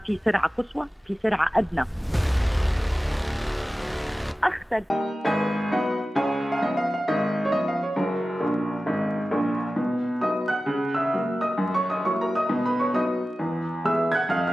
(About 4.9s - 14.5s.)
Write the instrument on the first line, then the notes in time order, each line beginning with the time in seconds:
upright piano
Already playing: G3 A#3 D#4 D#5 G5 A#5
5.25 G#1 G#2 B4 D#5 G#5
5.71 F#3 B3 D#4 B4 D#5 F#5
6.15 C#2 C#3 C#5 F5 G#5
6.52 F5
6.62 F3 B3 C#4 D#5
6.77 F5
6.94 F5
7.08 G#1 G#2 D#5
7.45 C#5
7.52 F3 B3 C#4 D#5
7.68 F5
7.83 C#5
7.96 F#1 F#2 C#4 F#4 A#4
8.40 A#1 A#2
8.86 G#1 G#2
9.31 A#1 A#2
9.76 B2
10.21 F#3 B3 D#4 D#5 D#6
10.48 F#5 F#6
10.66 C#3
10.95 E5 E6
11.13 F#3 A#3 F#4
11.41 D#5 D#6
11.58 F#2
11.74 C#5 C#6
11.90 D#5 D#6
12.04 F#3 A#3 E4 C#5 C#6
12.21 A#4 A#5
12.35 D#5 D#6
12.49 B2
12.66 B4 B5
12.80 C#5 C#6
12.94 F#3 B3 D#4 D#5 D#6
13.39 E2
13.84 E3 B3 G#4 E5 E6
14.12 F#6 G#6
14.16 F#5
14.29 F2 F5 F6
14.47 F5 F6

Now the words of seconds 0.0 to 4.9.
في سرعة قصوى في سرعة أدنى. أخطر